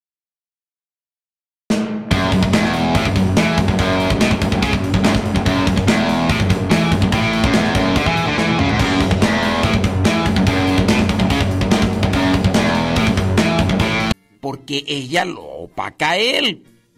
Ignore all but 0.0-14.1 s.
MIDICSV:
0, 0, Header, 1, 4, 480
1, 0, Start_track
1, 0, Key_signature, 3, "minor"
1, 0, Tempo, 417246
1, 514, Time_signature, 4, 2, 24, 8
1, 16248, End_track
2, 0, Start_track
2, 0, Title_t, "Distorted electric guitar"
2, 0, Program_c, 0, 30
2, 2429, Note_on_c, 0, 42, 100
2, 2665, Note_off_c, 0, 42, 0
2, 2683, Note_on_c, 0, 42, 69
2, 2783, Note_off_c, 0, 42, 0
2, 2797, Note_on_c, 0, 42, 72
2, 2905, Note_off_c, 0, 42, 0
2, 2909, Note_on_c, 0, 40, 99
2, 3386, Note_off_c, 0, 40, 0
2, 3393, Note_on_c, 0, 45, 101
2, 3508, Note_off_c, 0, 45, 0
2, 3535, Note_on_c, 0, 42, 67
2, 3627, Note_off_c, 0, 42, 0
2, 3641, Note_on_c, 0, 42, 68
2, 3831, Note_off_c, 0, 42, 0
2, 3877, Note_on_c, 0, 52, 106
2, 4110, Note_off_c, 0, 52, 0
2, 4120, Note_on_c, 0, 42, 85
2, 4238, Note_off_c, 0, 42, 0
2, 4250, Note_on_c, 0, 42, 76
2, 4347, Note_off_c, 0, 42, 0
2, 4361, Note_on_c, 0, 42, 116
2, 4708, Note_off_c, 0, 42, 0
2, 4722, Note_on_c, 0, 42, 75
2, 4838, Note_on_c, 0, 47, 107
2, 4839, Note_off_c, 0, 42, 0
2, 4950, Note_off_c, 0, 47, 0
2, 4966, Note_on_c, 0, 42, 68
2, 5076, Note_off_c, 0, 42, 0
2, 5089, Note_on_c, 0, 42, 69
2, 5190, Note_off_c, 0, 42, 0
2, 5203, Note_on_c, 0, 42, 65
2, 5320, Note_off_c, 0, 42, 0
2, 5320, Note_on_c, 0, 49, 105
2, 5431, Note_off_c, 0, 49, 0
2, 5450, Note_on_c, 0, 42, 66
2, 5635, Note_off_c, 0, 42, 0
2, 5692, Note_on_c, 0, 42, 72
2, 5778, Note_off_c, 0, 42, 0
2, 5792, Note_on_c, 0, 42, 117
2, 5888, Note_off_c, 0, 42, 0
2, 5902, Note_on_c, 0, 42, 66
2, 6101, Note_off_c, 0, 42, 0
2, 6150, Note_on_c, 0, 42, 75
2, 6262, Note_off_c, 0, 42, 0
2, 6276, Note_on_c, 0, 42, 97
2, 6509, Note_off_c, 0, 42, 0
2, 6522, Note_on_c, 0, 42, 64
2, 6615, Note_off_c, 0, 42, 0
2, 6629, Note_on_c, 0, 42, 69
2, 6753, Note_off_c, 0, 42, 0
2, 6757, Note_on_c, 0, 40, 105
2, 7230, Note_off_c, 0, 40, 0
2, 7245, Note_on_c, 0, 45, 105
2, 7354, Note_off_c, 0, 45, 0
2, 7355, Note_on_c, 0, 42, 75
2, 7456, Note_off_c, 0, 42, 0
2, 7470, Note_on_c, 0, 42, 71
2, 7666, Note_off_c, 0, 42, 0
2, 7706, Note_on_c, 0, 52, 116
2, 7945, Note_off_c, 0, 52, 0
2, 7963, Note_on_c, 0, 42, 81
2, 8080, Note_off_c, 0, 42, 0
2, 8095, Note_on_c, 0, 42, 75
2, 8206, Note_off_c, 0, 42, 0
2, 8211, Note_on_c, 0, 45, 112
2, 8557, Note_off_c, 0, 45, 0
2, 8569, Note_on_c, 0, 42, 86
2, 8676, Note_off_c, 0, 42, 0
2, 8681, Note_on_c, 0, 40, 94
2, 8905, Note_off_c, 0, 40, 0
2, 8910, Note_on_c, 0, 42, 88
2, 9146, Note_off_c, 0, 42, 0
2, 9163, Note_on_c, 0, 50, 92
2, 9273, Note_off_c, 0, 50, 0
2, 9281, Note_on_c, 0, 52, 88
2, 9504, Note_off_c, 0, 52, 0
2, 9508, Note_on_c, 0, 50, 99
2, 9626, Note_off_c, 0, 50, 0
2, 9640, Note_on_c, 0, 52, 107
2, 9871, Note_off_c, 0, 52, 0
2, 9884, Note_on_c, 0, 49, 112
2, 9994, Note_off_c, 0, 49, 0
2, 10005, Note_on_c, 0, 44, 88
2, 10114, Note_off_c, 0, 44, 0
2, 10124, Note_on_c, 0, 42, 101
2, 10353, Note_off_c, 0, 42, 0
2, 10379, Note_on_c, 0, 42, 68
2, 10467, Note_off_c, 0, 42, 0
2, 10481, Note_on_c, 0, 42, 65
2, 10614, Note_off_c, 0, 42, 0
2, 10614, Note_on_c, 0, 40, 95
2, 11078, Note_off_c, 0, 40, 0
2, 11088, Note_on_c, 0, 45, 101
2, 11195, Note_off_c, 0, 45, 0
2, 11203, Note_on_c, 0, 42, 61
2, 11308, Note_off_c, 0, 42, 0
2, 11322, Note_on_c, 0, 42, 61
2, 11511, Note_off_c, 0, 42, 0
2, 11560, Note_on_c, 0, 52, 99
2, 11791, Note_off_c, 0, 52, 0
2, 11804, Note_on_c, 0, 42, 74
2, 11916, Note_off_c, 0, 42, 0
2, 11930, Note_on_c, 0, 42, 77
2, 12043, Note_off_c, 0, 42, 0
2, 12057, Note_on_c, 0, 42, 101
2, 12400, Note_off_c, 0, 42, 0
2, 12415, Note_on_c, 0, 42, 62
2, 12520, Note_on_c, 0, 47, 95
2, 12526, Note_off_c, 0, 42, 0
2, 12631, Note_off_c, 0, 47, 0
2, 12645, Note_on_c, 0, 42, 70
2, 12746, Note_off_c, 0, 42, 0
2, 12760, Note_on_c, 0, 42, 69
2, 12861, Note_off_c, 0, 42, 0
2, 12875, Note_on_c, 0, 42, 77
2, 12996, Note_off_c, 0, 42, 0
2, 13000, Note_on_c, 0, 49, 94
2, 13111, Note_off_c, 0, 49, 0
2, 13116, Note_on_c, 0, 42, 68
2, 13308, Note_off_c, 0, 42, 0
2, 13360, Note_on_c, 0, 42, 75
2, 13454, Note_off_c, 0, 42, 0
2, 13468, Note_on_c, 0, 42, 112
2, 13577, Note_off_c, 0, 42, 0
2, 13591, Note_on_c, 0, 42, 75
2, 13785, Note_off_c, 0, 42, 0
2, 13839, Note_on_c, 0, 42, 79
2, 13957, Note_off_c, 0, 42, 0
2, 13974, Note_on_c, 0, 42, 107
2, 14186, Note_off_c, 0, 42, 0
2, 14200, Note_on_c, 0, 42, 63
2, 14312, Note_off_c, 0, 42, 0
2, 14326, Note_on_c, 0, 42, 67
2, 14441, Note_off_c, 0, 42, 0
2, 14451, Note_on_c, 0, 40, 106
2, 14916, Note_off_c, 0, 40, 0
2, 14925, Note_on_c, 0, 45, 102
2, 15033, Note_off_c, 0, 45, 0
2, 15039, Note_on_c, 0, 42, 66
2, 15147, Note_off_c, 0, 42, 0
2, 15161, Note_on_c, 0, 42, 65
2, 15350, Note_off_c, 0, 42, 0
2, 15392, Note_on_c, 0, 52, 116
2, 15626, Note_off_c, 0, 52, 0
2, 15633, Note_on_c, 0, 42, 78
2, 15754, Note_off_c, 0, 42, 0
2, 15766, Note_on_c, 0, 42, 75
2, 15880, Note_off_c, 0, 42, 0
2, 15886, Note_on_c, 0, 45, 106
2, 16233, Note_off_c, 0, 45, 0
2, 16248, End_track
3, 0, Start_track
3, 0, Title_t, "Fingered electric bass"
3, 0, Program_c, 1, 33
3, 2424, Note_on_c, 1, 30, 83
3, 2653, Note_off_c, 1, 30, 0
3, 2664, Note_on_c, 1, 30, 71
3, 2781, Note_off_c, 1, 30, 0
3, 2794, Note_on_c, 1, 30, 78
3, 2899, Note_off_c, 1, 30, 0
3, 2906, Note_on_c, 1, 28, 91
3, 3357, Note_off_c, 1, 28, 0
3, 3390, Note_on_c, 1, 33, 74
3, 3505, Note_off_c, 1, 33, 0
3, 3516, Note_on_c, 1, 30, 67
3, 3622, Note_off_c, 1, 30, 0
3, 3629, Note_on_c, 1, 30, 78
3, 3855, Note_off_c, 1, 30, 0
3, 3865, Note_on_c, 1, 40, 91
3, 4094, Note_off_c, 1, 40, 0
3, 4114, Note_on_c, 1, 30, 74
3, 4227, Note_off_c, 1, 30, 0
3, 4236, Note_on_c, 1, 30, 84
3, 4348, Note_off_c, 1, 30, 0
3, 4358, Note_on_c, 1, 30, 90
3, 4692, Note_off_c, 1, 30, 0
3, 4721, Note_on_c, 1, 30, 78
3, 4810, Note_off_c, 1, 30, 0
3, 4817, Note_on_c, 1, 35, 100
3, 4938, Note_off_c, 1, 35, 0
3, 4956, Note_on_c, 1, 30, 80
3, 5068, Note_off_c, 1, 30, 0
3, 5079, Note_on_c, 1, 30, 82
3, 5190, Note_off_c, 1, 30, 0
3, 5200, Note_on_c, 1, 30, 83
3, 5310, Note_off_c, 1, 30, 0
3, 5319, Note_on_c, 1, 37, 85
3, 5430, Note_off_c, 1, 37, 0
3, 5440, Note_on_c, 1, 30, 80
3, 5662, Note_off_c, 1, 30, 0
3, 5677, Note_on_c, 1, 30, 74
3, 5789, Note_off_c, 1, 30, 0
3, 5798, Note_on_c, 1, 30, 100
3, 5909, Note_off_c, 1, 30, 0
3, 5923, Note_on_c, 1, 30, 74
3, 6143, Note_off_c, 1, 30, 0
3, 6166, Note_on_c, 1, 30, 87
3, 6273, Note_off_c, 1, 30, 0
3, 6283, Note_on_c, 1, 30, 79
3, 6504, Note_off_c, 1, 30, 0
3, 6525, Note_on_c, 1, 30, 81
3, 6633, Note_off_c, 1, 30, 0
3, 6643, Note_on_c, 1, 30, 73
3, 6740, Note_off_c, 1, 30, 0
3, 6747, Note_on_c, 1, 28, 100
3, 7198, Note_off_c, 1, 28, 0
3, 7238, Note_on_c, 1, 33, 78
3, 7349, Note_off_c, 1, 33, 0
3, 7363, Note_on_c, 1, 30, 78
3, 7468, Note_off_c, 1, 30, 0
3, 7475, Note_on_c, 1, 30, 77
3, 7699, Note_off_c, 1, 30, 0
3, 7713, Note_on_c, 1, 40, 92
3, 7938, Note_off_c, 1, 40, 0
3, 7955, Note_on_c, 1, 30, 82
3, 8068, Note_off_c, 1, 30, 0
3, 8076, Note_on_c, 1, 30, 84
3, 8188, Note_off_c, 1, 30, 0
3, 8196, Note_on_c, 1, 33, 89
3, 8532, Note_off_c, 1, 33, 0
3, 8554, Note_on_c, 1, 30, 99
3, 8667, Note_off_c, 1, 30, 0
3, 8675, Note_on_c, 1, 28, 96
3, 8899, Note_off_c, 1, 28, 0
3, 8912, Note_on_c, 1, 30, 89
3, 9138, Note_off_c, 1, 30, 0
3, 9151, Note_on_c, 1, 38, 86
3, 9266, Note_off_c, 1, 38, 0
3, 9274, Note_on_c, 1, 40, 93
3, 9499, Note_off_c, 1, 40, 0
3, 9514, Note_on_c, 1, 38, 76
3, 9627, Note_off_c, 1, 38, 0
3, 9634, Note_on_c, 1, 40, 94
3, 9859, Note_off_c, 1, 40, 0
3, 9879, Note_on_c, 1, 37, 94
3, 9986, Note_off_c, 1, 37, 0
3, 9992, Note_on_c, 1, 32, 94
3, 10106, Note_off_c, 1, 32, 0
3, 10118, Note_on_c, 1, 30, 89
3, 10341, Note_off_c, 1, 30, 0
3, 10360, Note_on_c, 1, 30, 85
3, 10470, Note_off_c, 1, 30, 0
3, 10480, Note_on_c, 1, 30, 69
3, 10579, Note_off_c, 1, 30, 0
3, 10585, Note_on_c, 1, 28, 94
3, 11037, Note_off_c, 1, 28, 0
3, 11081, Note_on_c, 1, 33, 78
3, 11191, Note_off_c, 1, 33, 0
3, 11200, Note_on_c, 1, 30, 79
3, 11310, Note_off_c, 1, 30, 0
3, 11319, Note_on_c, 1, 30, 75
3, 11541, Note_off_c, 1, 30, 0
3, 11555, Note_on_c, 1, 40, 95
3, 11779, Note_off_c, 1, 40, 0
3, 11803, Note_on_c, 1, 30, 78
3, 11912, Note_off_c, 1, 30, 0
3, 11922, Note_on_c, 1, 30, 83
3, 12031, Note_off_c, 1, 30, 0
3, 12041, Note_on_c, 1, 30, 97
3, 12374, Note_off_c, 1, 30, 0
3, 12398, Note_on_c, 1, 30, 74
3, 12509, Note_off_c, 1, 30, 0
3, 12517, Note_on_c, 1, 35, 98
3, 12628, Note_off_c, 1, 35, 0
3, 12642, Note_on_c, 1, 30, 75
3, 12751, Note_off_c, 1, 30, 0
3, 12760, Note_on_c, 1, 30, 87
3, 12870, Note_off_c, 1, 30, 0
3, 12880, Note_on_c, 1, 30, 83
3, 12990, Note_off_c, 1, 30, 0
3, 12998, Note_on_c, 1, 37, 82
3, 13109, Note_off_c, 1, 37, 0
3, 13120, Note_on_c, 1, 30, 83
3, 13342, Note_off_c, 1, 30, 0
3, 13360, Note_on_c, 1, 30, 72
3, 13466, Note_off_c, 1, 30, 0
3, 13473, Note_on_c, 1, 30, 97
3, 13586, Note_off_c, 1, 30, 0
3, 13598, Note_on_c, 1, 30, 70
3, 13820, Note_off_c, 1, 30, 0
3, 13837, Note_on_c, 1, 30, 85
3, 13948, Note_off_c, 1, 30, 0
3, 13958, Note_on_c, 1, 30, 80
3, 14181, Note_off_c, 1, 30, 0
3, 14196, Note_on_c, 1, 30, 76
3, 14304, Note_off_c, 1, 30, 0
3, 14311, Note_on_c, 1, 30, 81
3, 14425, Note_off_c, 1, 30, 0
3, 14432, Note_on_c, 1, 28, 101
3, 14880, Note_off_c, 1, 28, 0
3, 14908, Note_on_c, 1, 33, 81
3, 15023, Note_off_c, 1, 33, 0
3, 15033, Note_on_c, 1, 30, 76
3, 15146, Note_off_c, 1, 30, 0
3, 15151, Note_on_c, 1, 30, 79
3, 15376, Note_off_c, 1, 30, 0
3, 15394, Note_on_c, 1, 40, 90
3, 15617, Note_off_c, 1, 40, 0
3, 15633, Note_on_c, 1, 30, 79
3, 15741, Note_off_c, 1, 30, 0
3, 15748, Note_on_c, 1, 30, 81
3, 15863, Note_off_c, 1, 30, 0
3, 15870, Note_on_c, 1, 33, 84
3, 16207, Note_off_c, 1, 33, 0
3, 16248, End_track
4, 0, Start_track
4, 0, Title_t, "Drums"
4, 1956, Note_on_c, 9, 38, 68
4, 2071, Note_off_c, 9, 38, 0
4, 2430, Note_on_c, 9, 36, 105
4, 2434, Note_on_c, 9, 46, 81
4, 2545, Note_off_c, 9, 36, 0
4, 2549, Note_off_c, 9, 46, 0
4, 2668, Note_on_c, 9, 46, 52
4, 2670, Note_on_c, 9, 36, 78
4, 2783, Note_off_c, 9, 46, 0
4, 2785, Note_off_c, 9, 36, 0
4, 2791, Note_on_c, 9, 36, 83
4, 2906, Note_off_c, 9, 36, 0
4, 2914, Note_on_c, 9, 46, 74
4, 2916, Note_on_c, 9, 38, 105
4, 3029, Note_off_c, 9, 46, 0
4, 3031, Note_off_c, 9, 38, 0
4, 3040, Note_on_c, 9, 38, 31
4, 3148, Note_on_c, 9, 46, 62
4, 3155, Note_off_c, 9, 38, 0
4, 3263, Note_off_c, 9, 46, 0
4, 3392, Note_on_c, 9, 46, 85
4, 3393, Note_on_c, 9, 36, 104
4, 3507, Note_off_c, 9, 46, 0
4, 3508, Note_off_c, 9, 36, 0
4, 3513, Note_on_c, 9, 36, 78
4, 3628, Note_off_c, 9, 36, 0
4, 3632, Note_on_c, 9, 46, 54
4, 3633, Note_on_c, 9, 36, 77
4, 3747, Note_off_c, 9, 46, 0
4, 3748, Note_off_c, 9, 36, 0
4, 3873, Note_on_c, 9, 46, 75
4, 3875, Note_on_c, 9, 38, 104
4, 3988, Note_off_c, 9, 46, 0
4, 3990, Note_off_c, 9, 38, 0
4, 4115, Note_on_c, 9, 36, 93
4, 4117, Note_on_c, 9, 46, 56
4, 4230, Note_off_c, 9, 36, 0
4, 4232, Note_off_c, 9, 46, 0
4, 4235, Note_on_c, 9, 36, 78
4, 4350, Note_off_c, 9, 36, 0
4, 4358, Note_on_c, 9, 36, 101
4, 4363, Note_on_c, 9, 46, 71
4, 4473, Note_off_c, 9, 36, 0
4, 4478, Note_off_c, 9, 46, 0
4, 4603, Note_on_c, 9, 46, 56
4, 4718, Note_off_c, 9, 46, 0
4, 4720, Note_on_c, 9, 36, 104
4, 4835, Note_off_c, 9, 36, 0
4, 4840, Note_on_c, 9, 46, 70
4, 4842, Note_on_c, 9, 38, 98
4, 4955, Note_off_c, 9, 46, 0
4, 4958, Note_off_c, 9, 38, 0
4, 4959, Note_on_c, 9, 36, 93
4, 5075, Note_off_c, 9, 36, 0
4, 5081, Note_on_c, 9, 36, 88
4, 5086, Note_on_c, 9, 46, 61
4, 5196, Note_off_c, 9, 36, 0
4, 5201, Note_off_c, 9, 46, 0
4, 5201, Note_on_c, 9, 36, 81
4, 5316, Note_off_c, 9, 36, 0
4, 5322, Note_on_c, 9, 36, 99
4, 5325, Note_on_c, 9, 46, 76
4, 5437, Note_off_c, 9, 36, 0
4, 5440, Note_off_c, 9, 46, 0
4, 5443, Note_on_c, 9, 36, 81
4, 5558, Note_off_c, 9, 36, 0
4, 5568, Note_on_c, 9, 46, 51
4, 5681, Note_on_c, 9, 36, 86
4, 5683, Note_off_c, 9, 46, 0
4, 5796, Note_off_c, 9, 36, 0
4, 5802, Note_on_c, 9, 46, 76
4, 5805, Note_on_c, 9, 38, 105
4, 5917, Note_off_c, 9, 46, 0
4, 5920, Note_off_c, 9, 38, 0
4, 5921, Note_on_c, 9, 36, 86
4, 5924, Note_on_c, 9, 38, 35
4, 6036, Note_off_c, 9, 36, 0
4, 6039, Note_off_c, 9, 38, 0
4, 6045, Note_on_c, 9, 46, 54
4, 6160, Note_off_c, 9, 46, 0
4, 6164, Note_on_c, 9, 36, 76
4, 6279, Note_off_c, 9, 36, 0
4, 6284, Note_on_c, 9, 36, 95
4, 6285, Note_on_c, 9, 46, 79
4, 6399, Note_off_c, 9, 36, 0
4, 6400, Note_off_c, 9, 46, 0
4, 6524, Note_on_c, 9, 36, 90
4, 6526, Note_on_c, 9, 46, 55
4, 6639, Note_off_c, 9, 36, 0
4, 6641, Note_off_c, 9, 46, 0
4, 6644, Note_on_c, 9, 36, 86
4, 6759, Note_off_c, 9, 36, 0
4, 6766, Note_on_c, 9, 46, 69
4, 6768, Note_on_c, 9, 38, 98
4, 6881, Note_off_c, 9, 46, 0
4, 6883, Note_off_c, 9, 38, 0
4, 7006, Note_on_c, 9, 46, 60
4, 7121, Note_off_c, 9, 46, 0
4, 7241, Note_on_c, 9, 36, 101
4, 7241, Note_on_c, 9, 46, 82
4, 7356, Note_off_c, 9, 36, 0
4, 7356, Note_off_c, 9, 46, 0
4, 7361, Note_on_c, 9, 36, 80
4, 7476, Note_off_c, 9, 36, 0
4, 7481, Note_on_c, 9, 36, 84
4, 7486, Note_on_c, 9, 46, 57
4, 7596, Note_off_c, 9, 36, 0
4, 7601, Note_off_c, 9, 46, 0
4, 7721, Note_on_c, 9, 46, 87
4, 7723, Note_on_c, 9, 38, 110
4, 7836, Note_off_c, 9, 46, 0
4, 7838, Note_off_c, 9, 38, 0
4, 7958, Note_on_c, 9, 36, 82
4, 7960, Note_on_c, 9, 46, 60
4, 8073, Note_off_c, 9, 36, 0
4, 8075, Note_off_c, 9, 46, 0
4, 8077, Note_on_c, 9, 36, 85
4, 8192, Note_off_c, 9, 36, 0
4, 8193, Note_on_c, 9, 46, 79
4, 8195, Note_on_c, 9, 36, 103
4, 8308, Note_off_c, 9, 46, 0
4, 8310, Note_off_c, 9, 36, 0
4, 8437, Note_on_c, 9, 46, 64
4, 8552, Note_off_c, 9, 46, 0
4, 8556, Note_on_c, 9, 36, 117
4, 8668, Note_on_c, 9, 46, 71
4, 8671, Note_off_c, 9, 36, 0
4, 8671, Note_on_c, 9, 38, 98
4, 8783, Note_off_c, 9, 46, 0
4, 8786, Note_off_c, 9, 38, 0
4, 8793, Note_on_c, 9, 38, 29
4, 8908, Note_off_c, 9, 38, 0
4, 8913, Note_on_c, 9, 46, 57
4, 8915, Note_on_c, 9, 36, 108
4, 9028, Note_off_c, 9, 46, 0
4, 9030, Note_off_c, 9, 36, 0
4, 9156, Note_on_c, 9, 36, 101
4, 9158, Note_on_c, 9, 46, 75
4, 9271, Note_off_c, 9, 36, 0
4, 9273, Note_off_c, 9, 46, 0
4, 9276, Note_on_c, 9, 36, 74
4, 9391, Note_off_c, 9, 36, 0
4, 9400, Note_on_c, 9, 46, 54
4, 9515, Note_off_c, 9, 46, 0
4, 9641, Note_on_c, 9, 38, 59
4, 9756, Note_off_c, 9, 38, 0
4, 9766, Note_on_c, 9, 48, 68
4, 9881, Note_off_c, 9, 48, 0
4, 9881, Note_on_c, 9, 45, 88
4, 9996, Note_off_c, 9, 45, 0
4, 10000, Note_on_c, 9, 43, 87
4, 10115, Note_off_c, 9, 43, 0
4, 10118, Note_on_c, 9, 36, 99
4, 10123, Note_on_c, 9, 49, 98
4, 10233, Note_off_c, 9, 36, 0
4, 10238, Note_off_c, 9, 49, 0
4, 10359, Note_on_c, 9, 36, 84
4, 10360, Note_on_c, 9, 46, 58
4, 10474, Note_off_c, 9, 36, 0
4, 10475, Note_off_c, 9, 46, 0
4, 10481, Note_on_c, 9, 36, 91
4, 10596, Note_off_c, 9, 36, 0
4, 10606, Note_on_c, 9, 46, 77
4, 10608, Note_on_c, 9, 38, 103
4, 10721, Note_off_c, 9, 46, 0
4, 10723, Note_off_c, 9, 38, 0
4, 10846, Note_on_c, 9, 46, 63
4, 10961, Note_off_c, 9, 46, 0
4, 11082, Note_on_c, 9, 36, 99
4, 11086, Note_on_c, 9, 46, 74
4, 11197, Note_off_c, 9, 36, 0
4, 11200, Note_on_c, 9, 36, 84
4, 11201, Note_off_c, 9, 46, 0
4, 11315, Note_off_c, 9, 36, 0
4, 11319, Note_on_c, 9, 36, 82
4, 11319, Note_on_c, 9, 46, 57
4, 11434, Note_off_c, 9, 46, 0
4, 11435, Note_off_c, 9, 36, 0
4, 11563, Note_on_c, 9, 46, 80
4, 11565, Note_on_c, 9, 38, 98
4, 11678, Note_off_c, 9, 46, 0
4, 11680, Note_off_c, 9, 38, 0
4, 11801, Note_on_c, 9, 36, 81
4, 11806, Note_on_c, 9, 46, 57
4, 11917, Note_off_c, 9, 36, 0
4, 11921, Note_off_c, 9, 46, 0
4, 11923, Note_on_c, 9, 36, 83
4, 12038, Note_off_c, 9, 36, 0
4, 12041, Note_on_c, 9, 36, 92
4, 12045, Note_on_c, 9, 46, 82
4, 12156, Note_off_c, 9, 36, 0
4, 12160, Note_off_c, 9, 46, 0
4, 12278, Note_on_c, 9, 46, 56
4, 12393, Note_off_c, 9, 46, 0
4, 12401, Note_on_c, 9, 36, 92
4, 12516, Note_off_c, 9, 36, 0
4, 12521, Note_on_c, 9, 46, 73
4, 12523, Note_on_c, 9, 38, 110
4, 12636, Note_off_c, 9, 46, 0
4, 12639, Note_off_c, 9, 38, 0
4, 12643, Note_on_c, 9, 36, 81
4, 12652, Note_on_c, 9, 38, 34
4, 12758, Note_off_c, 9, 36, 0
4, 12761, Note_on_c, 9, 36, 84
4, 12765, Note_on_c, 9, 46, 58
4, 12767, Note_off_c, 9, 38, 0
4, 12876, Note_off_c, 9, 36, 0
4, 12880, Note_off_c, 9, 46, 0
4, 12881, Note_on_c, 9, 36, 77
4, 12996, Note_off_c, 9, 36, 0
4, 13002, Note_on_c, 9, 46, 69
4, 13003, Note_on_c, 9, 36, 87
4, 13117, Note_off_c, 9, 46, 0
4, 13118, Note_off_c, 9, 36, 0
4, 13122, Note_on_c, 9, 36, 81
4, 13237, Note_off_c, 9, 36, 0
4, 13242, Note_on_c, 9, 46, 50
4, 13357, Note_off_c, 9, 46, 0
4, 13359, Note_on_c, 9, 36, 78
4, 13474, Note_off_c, 9, 36, 0
4, 13475, Note_on_c, 9, 46, 71
4, 13478, Note_on_c, 9, 38, 108
4, 13590, Note_off_c, 9, 46, 0
4, 13593, Note_off_c, 9, 38, 0
4, 13596, Note_on_c, 9, 38, 33
4, 13599, Note_on_c, 9, 36, 102
4, 13712, Note_off_c, 9, 38, 0
4, 13714, Note_off_c, 9, 36, 0
4, 13723, Note_on_c, 9, 46, 48
4, 13838, Note_off_c, 9, 46, 0
4, 13839, Note_on_c, 9, 36, 89
4, 13954, Note_off_c, 9, 36, 0
4, 13954, Note_on_c, 9, 46, 75
4, 13958, Note_on_c, 9, 36, 96
4, 14069, Note_off_c, 9, 46, 0
4, 14074, Note_off_c, 9, 36, 0
4, 14192, Note_on_c, 9, 46, 54
4, 14197, Note_on_c, 9, 36, 87
4, 14307, Note_off_c, 9, 46, 0
4, 14312, Note_off_c, 9, 36, 0
4, 14316, Note_on_c, 9, 36, 93
4, 14428, Note_on_c, 9, 46, 68
4, 14431, Note_off_c, 9, 36, 0
4, 14431, Note_on_c, 9, 38, 101
4, 14543, Note_off_c, 9, 46, 0
4, 14546, Note_off_c, 9, 38, 0
4, 14556, Note_on_c, 9, 38, 35
4, 14666, Note_on_c, 9, 46, 61
4, 14671, Note_off_c, 9, 38, 0
4, 14781, Note_off_c, 9, 46, 0
4, 14909, Note_on_c, 9, 46, 72
4, 14915, Note_on_c, 9, 36, 104
4, 15024, Note_off_c, 9, 46, 0
4, 15030, Note_off_c, 9, 36, 0
4, 15034, Note_on_c, 9, 36, 85
4, 15149, Note_off_c, 9, 36, 0
4, 15154, Note_on_c, 9, 46, 55
4, 15155, Note_on_c, 9, 36, 80
4, 15269, Note_off_c, 9, 46, 0
4, 15270, Note_off_c, 9, 36, 0
4, 15386, Note_on_c, 9, 46, 67
4, 15388, Note_on_c, 9, 38, 107
4, 15501, Note_off_c, 9, 46, 0
4, 15503, Note_off_c, 9, 38, 0
4, 15629, Note_on_c, 9, 46, 57
4, 15633, Note_on_c, 9, 36, 90
4, 15744, Note_off_c, 9, 46, 0
4, 15748, Note_off_c, 9, 36, 0
4, 15753, Note_on_c, 9, 36, 77
4, 15868, Note_off_c, 9, 36, 0
4, 15870, Note_on_c, 9, 46, 78
4, 15873, Note_on_c, 9, 36, 86
4, 15985, Note_off_c, 9, 46, 0
4, 15988, Note_off_c, 9, 36, 0
4, 16107, Note_on_c, 9, 46, 58
4, 16222, Note_off_c, 9, 46, 0
4, 16248, End_track
0, 0, End_of_file